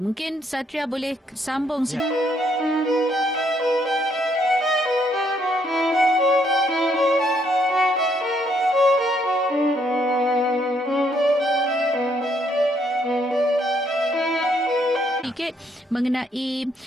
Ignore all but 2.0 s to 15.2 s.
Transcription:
2.00 2.12 E5 medium
2.13 2.37 B4 medium
2.38 2.62 F#5 medium
2.61 2.86 D#4 medium
2.86 3.11 B4 medium
3.11 3.36 G5 medium
3.36 3.62 E5 medium
3.62 3.87 B4 medium
3.87 4.12 G5 medium
4.12 4.37 E5 medium
4.37 4.62 F#5 medium
4.62 4.88 D#5 medium
4.87 5.13 B4 medium
5.14 5.40 G4 medium
5.40 5.67 F#4 medium
5.66 5.93 E4 medium
5.94 6.19 F#5 medium
6.20 6.45 C#5 medium
6.46 6.70 G5 medium
6.70 6.95 E4 medium
6.96 7.20 C#5 medium
7.21 7.46 A5 medium
7.46 7.71 F#5 medium
7.71 7.96 F#4 medium
7.98 8.22 E5 medium
8.23 8.47 A#4 medium
8.48 8.73 F#5 medium
8.73 8.99 C#5 medium
9.00 9.25 A#4 medium
9.26 9.51 F#4 soft
9.52 9.78 D4 soft
9.78 10.85 B3 medium
10.87 11.14 C#4 soft
11.14 11.41 D5 medium
11.41 11.68 G5 soft
11.68 11.95 E5 medium
11.96 12.23 B3 soft
12.23 12.50 E5 soft
12.51 12.78 D5 soft
12.78 13.05 F#5 soft
13.05 13.32 B3 soft
13.33 13.60 D5 soft
13.61 13.88 G5 soft
13.88 14.14 E5 soft
14.15 14.41 E4 medium
14.42 14.68 F#5 medium
14.69 14.94 B4 soft
14.96 15.21 G5 medium

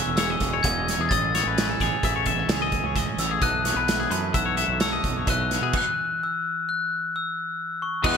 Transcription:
0.00 0.64 E2 medium
0.00 1.11 B2 medium
0.00 1.81 E3 medium
0.00 0.41 G#3 medium
0.00 0.65 C#4 medium
0.00 0.17 G#4 medium
0.00 0.18 E5 medium
0.00 0.16 E6 medium
0.06 0.36 E1 medium
0.17 1.08 G#4 medium
0.17 0.30 C#5 medium
0.17 0.65 E6 medium
0.17 snare medium
0.17 closed hi-hat loud
0.30 0.53 D#5 medium
0.40 0.60 E1 medium
0.40 0.88 G#3 medium
0.40 kick medium
0.40 snare soft
0.40 closed hi-hat medium
0.53 0.66 C#5 medium
0.63 0.94 E1 loud
0.63 1.11 E2 medium
0.63 1.09 C#4 medium
0.63 0.90 D#5 medium
0.63 1.12 G#6 loud
0.63 kick loud
0.63 closed hi-hat loud
0.88 1.35 G#3 medium
0.88 1.01 C#5 medium
0.88 snare soft
0.88 closed hi-hat medium
0.98 1.09 E2 medium
0.98 1.12 G#4 medium
1.09 1.40 A1 medium
1.09 2.95 A2 medium
1.09 1.58 C#4 soft
1.09 1.35 D#5 medium
1.09 2.45 A6 medium
1.09 kick loud
1.09 closed hi-hat loud
1.35 2.04 G#3 medium
1.35 1.47 C#5 medium
1.35 snare soft
1.35 closed hi-hat medium
1.46 1.75 A1 medium
1.46 1.70 B4 medium
1.58 2.27 C#4 soft
1.58 snare loud
1.58 closed hi-hat medium
1.70 1.81 A4 medium
1.80 1.90 A1 medium
1.80 2.27 E3 medium
1.80 2.49 G#4 medium
1.80 2.04 C#5 medium
1.80 kick medium
1.80 snare soft
1.80 closed hi-hat medium
2.03 2.33 A1 medium
2.03 2.72 G#3 medium
2.03 2.15 E5 medium
2.03 kick loud
2.03 snare soft
2.03 closed hi-hat medium
2.16 2.26 C#5 medium
2.26 3.42 E3 medium
2.26 2.39 B3 medium
2.26 2.50 E5 medium
2.26 kick medium
2.26 closed hi-hat medium
2.36 2.47 A1 medium
2.36 2.96 C#4 soft
2.48 2.78 C#2 medium
2.48 3.40 G#4 medium
2.48 2.61 C#5 medium
2.48 snare loud
2.48 closed hi-hat medium
2.62 2.86 D#5 medium
2.72 3.18 G#3 medium
2.72 kick medium
2.72 closed hi-hat medium
2.83 3.04 C#2 medium
2.83 2.96 C#5 medium
2.96 3.40 A2 medium
2.96 3.40 C#4 medium
2.96 3.20 D#5 medium
2.96 kick medium
2.96 snare soft
2.96 closed hi-hat medium
3.17 3.38 A1 loud
3.17 3.43 G#3 medium
3.17 3.32 C#5 medium
3.17 3.43 E6 medium
3.17 snare soft
3.17 closed hi-hat medium
3.31 3.43 G#4 medium
3.42 3.71 B1 medium
3.42 4.12 B2 medium
3.42 4.10 E3 medium
3.42 3.64 B3 soft
3.42 3.87 E4 medium
3.42 4.10 A4 medium
3.42 3.66 D#5 medium
3.42 4.08 F#6 loud
3.42 kick loud
3.42 closed hi-hat medium
3.65 4.33 B3 medium
3.65 3.77 C#5 medium
3.65 snare soft
3.65 closed hi-hat medium
3.76 4.06 B1 medium
3.76 3.99 B4 medium
3.88 4.56 E4 medium
3.88 snare loud
3.88 closed hi-hat medium
4.00 4.11 G#4 medium
4.11 4.31 F#2 medium
4.11 8.04 E3 medium
4.11 4.80 A4 medium
4.11 4.35 B4 medium
4.11 closed hi-hat medium
4.34 4.64 B1 medium
4.34 5.03 B3 medium
4.34 4.45 E5 medium
4.34 4.80 E6 medium
4.34 kick medium
4.34 closed hi-hat medium
4.46 4.57 C#5 medium
4.57 5.27 F#2 medium
4.57 5.27 E4 medium
4.57 4.81 E5 medium
4.57 closed hi-hat medium
4.68 4.98 B1 medium
4.80 5.71 A4 medium
4.80 4.92 C#5 medium
4.80 5.29 E6 loud
4.80 snare loud
4.80 closed hi-hat medium
4.92 5.17 D#5 medium
5.03 5.24 B1 medium
5.03 5.50 B3 medium
5.03 kick medium
5.03 closed hi-hat medium
5.17 5.28 C#5 medium
5.27 5.57 B1 loud
5.27 5.74 B2 medium
5.27 5.72 E4 medium
5.27 5.51 D#5 medium
5.27 5.76 F#6 loud
5.27 kick loud
5.27 closed hi-hat loud
5.51 5.71 B3 medium
5.51 5.63 C#5 medium
5.51 snare soft
5.51 closed hi-hat medium
5.61 5.72 B2 medium
5.61 5.74 G#4 medium
5.73 kick loud
5.73 crash loud
5.77 6.19 F#6 loud
6.23 6.69 E6 medium
6.69 7.15 F#6 medium
7.16 7.57 E6 medium
7.82 8.06 C#6 medium
8.04 8.17 E2 loud
8.04 8.17 E3 medium
8.04 8.17 G#3 loud
8.04 8.17 B3 loud
8.04 8.17 E4 loud
8.04 8.17 D#5 medium
8.04 8.17 F#6 loud
8.04 kick loud
8.04 crash loud

